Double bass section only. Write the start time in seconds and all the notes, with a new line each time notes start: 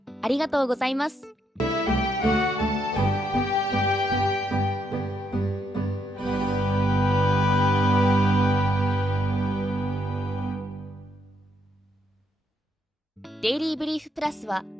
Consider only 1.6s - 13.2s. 1.88 C2
2.24 D2
2.60 D2
2.97 G1
3.34 G1
3.73 G1
4.12 G1
4.51 G1
4.91 G1
5.32 G1
5.75 G1
6.18 G1